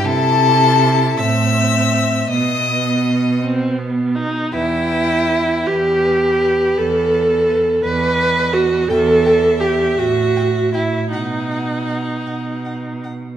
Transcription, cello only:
X:1
M:6/8
L:1/8
Q:3/8=54
K:Em
V:1 name="Cello" clef=bass
C,3 A,,3 | B,,4- B,, z | E,,3 E,,3 | E,,3 E,,3 |
E,,3 A,,3 | B,,3 B,,3 |]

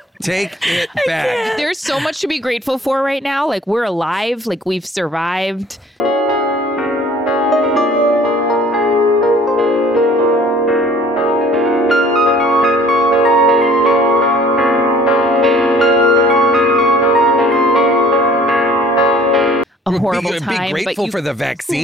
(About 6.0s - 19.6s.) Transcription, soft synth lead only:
X:1
M:4/4
L:1/16
Q:1/4=123
K:Bbm
V:1 name="Soft synth lead"
d8 z4 e2 =d2- | =d4 B2 A4 B2 c4 | B12- B2 z2 | f'2 e'2 d'2 e'2 d'3 b3 c'2 |
d'12 z4 | f'4 d'2 e'2 d'3 b3 c'2 | d'12 z4 |]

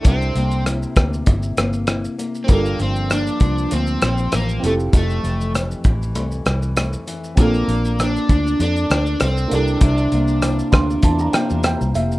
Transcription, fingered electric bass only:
X:1
M:4/4
L:1/16
Q:"Swing 16ths" 1/4=98
K:Cmix
V:1 name="Fingered electric bass" clef=bass
C,,2 C,,4 D,,2 G,,,2 G,,,4 z2 | G,,,2 G,,,4 C,,2 D,,2 B,,,2 A,,,2 F,,,2 | F,,,2 F,,,4 A,,,2 C,,2 C,,4 z2 | B,,,2 B,,,4 D,,2 F,,2 D,,2 C,,2 C,,2 |
C,,2 C,,4 D,,2 E,,2 z E,,2 C,, F,,,2 |]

